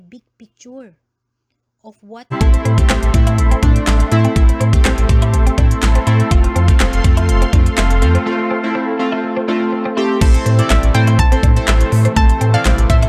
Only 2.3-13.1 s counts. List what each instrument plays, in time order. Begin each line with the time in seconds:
Already playing: supersaw synth E5 C6
2.41 sub bass A1, synth keys A3 C4 E4, clean electric guitar A3, supersaw synth A4, kick, closed hi-hat
2.54 muted clean electric guitar stroke, closed hi-hat
2.65 sub bass A2, clean electric guitar C4, closed hi-hat
2.78 synth keys A3 C4 G4, kick, closed hi-hat
2.89 sub bass A1, clean electric guitar C4, snare, clap, closed hi-hat
3.02 sub bass A1, closed hi-hat
3.14 sub bass A2, synth keys A3 C4 E4, muted clean electric guitar stroke, kick, closed hi-hat
3.27 clean electric guitar E4, closed hi-hat
3.38 sub bass A1, muted clean electric guitar stroke, closed hi-hat
3.51 clean electric guitar C4, closed hi-hat
3.63 sub bass A2, synth keys A3 C4 D4, clean electric guitar D4, kick, closed hi-hat
3.76 closed hi-hat
3.87 sub bass A1, clean electric guitar E4, snare, clap, closed hi-hat
4.00 closed hi-hat
4.11 sub bass A2, synth keys A3 C4 E4, muted clean electric guitar stroke, closed hi-hat
4.25 clean electric guitar C4, closed hi-hat
4.36 sub bass A1, synth keys A3 C4 E4, clean electric guitar A3, kick, closed hi-hat
4.49 muted clean electric guitar stroke, closed hi-hat
4.60 sub bass A2, clean electric guitar C4, closed hi-hat
4.73 synth keys A3 C4 G4, kick, closed hi-hat
4.85 sub bass A1, clean electric guitar C4, snare, clap, closed hi-hat
4.98 sub bass A1, closed hi-hat
5.09 sub bass A2, synth keys A3 C4 G4, muted clean electric guitar stroke, kick, closed hi-hat
5.22 clean electric guitar E4, closed hi-hat
5.34 sub bass A1, muted clean electric guitar stroke, closed hi-hat
5.47 clean electric guitar C4, closed hi-hat
5.58 sub bass A2, synth keys A3 C4 E4, clean electric guitar D4, kick, closed hi-hat
5.71 closed hi-hat
5.82 sub bass A1, muted clean electric guitar stroke, snare, clap, closed hi-hat
5.95 clean electric guitar C4, closed hi-hat
6.07 sub bass A2, synth keys A3 C4 E4, clean electric guitar E4, closed hi-hat
6.20 closed hi-hat
6.31 sub bass F1, synth keys A3 C4 F4, clean electric guitar F4, supersaw synth F5 C6, kick, closed hi-hat
6.44 muted clean electric guitar stroke, closed hi-hat
6.56 sub bass F2, clean electric guitar C4, closed hi-hat
6.68 synth keys A3 C4 F4, kick, closed hi-hat
6.80 sub bass F1, clean electric guitar C4, snare, clap, closed hi-hat
6.93 sub bass F1, closed hi-hat
7.04 sub bass F2, synth keys A3 C4 F4, muted clean electric guitar stroke, kick, closed hi-hat
7.17 clean electric guitar E4, closed hi-hat
7.29 sub bass F1, muted clean electric guitar stroke, closed hi-hat
7.42 clean electric guitar C4, closed hi-hat
7.53 sub bass F2, synth keys A3 C4 F4, clean electric guitar D4, kick, closed hi-hat
7.66 closed hi-hat
7.77 sub bass F1, clean electric guitar E4, snare, clap, closed hi-hat
7.90 closed hi-hat
8.02 sub bass F2, synth keys A3 C4 F4, muted clean electric guitar stroke, closed hi-hat
8.15 clean electric guitar C4, closed hi-hat
8.26 synth keys A3 C4 F4, clean electric guitar A3
8.39 muted clean electric guitar stroke
8.51 clean electric guitar C4
8.63 synth keys A3 C4 E4
8.75 clean electric guitar C4
8.99 synth keys A3 C4 F4, muted clean electric guitar stroke
9.12 clean electric guitar E4
9.24 muted clean electric guitar stroke
9.37 clean electric guitar C4
9.48 synth keys A3 C4 F4, clean electric guitar D4
9.73 muted clean electric guitar stroke
9.85 clean electric guitar C4
9.97 synth keys A3 C4 G4, clean electric guitar E4
10.21 sub bass A1, supersaw synth C3 E3 A3, clean electric guitar A3, synth keys C4 E4 A4 C5, kick, closed hi-hat, crash
10.34 muted clean electric guitar stroke, closed hi-hat
10.46 sub bass A2, clean electric guitar C4, closed hi-hat
10.58 synth keys C4 E4 A4 D5, closed hi-hat
10.70 sub bass A1, clean electric guitar C4, synth pluck E5, snare, clap, closed hi-hat
10.83 sub bass A1, closed hi-hat
10.94 sub bass A2, synth keys C4 E4 A4 C5, synth pluck G5, muted clean electric guitar stroke, closed hi-hat
11.07 clean electric guitar E4, closed hi-hat
11.19 sub bass A1, synth pluck A5, muted clean electric guitar stroke, kick, closed hi-hat
11.32 synth keys C4 E4 A4 C5, clean electric guitar C4, closed hi-hat
11.43 sub bass A2, clean electric guitar D4, kick, closed hi-hat
11.56 synth keys C4 E4 A4 C5, closed hi-hat
11.68 sub bass A1, clean electric guitar E4, snare, clap, closed hi-hat
11.81 closed hi-hat
11.92 sub bass A2, muted clean electric guitar stroke, open hi-hat
12.05 clean electric guitar C4, closed hi-hat
12.16 sub bass A1, clean electric guitar A3, synth keys C4 E4 A4 C5, synth pluck A5, kick, closed hi-hat
12.29 muted clean electric guitar stroke, closed hi-hat
12.41 sub bass A2, clean electric guitar C4, closed hi-hat
12.54 synth keys C4 E4 A4 D5, synth pluck F5, closed hi-hat
12.65 sub bass A1, clean electric guitar C4, snare, clap, closed hi-hat
12.78 sub bass A1, closed hi-hat
12.90 sub bass A2, synth keys C4 E4 A4 C5, synth pluck E5, muted clean electric guitar stroke, kick, closed hi-hat
13.02 clean electric guitar E4, closed hi-hat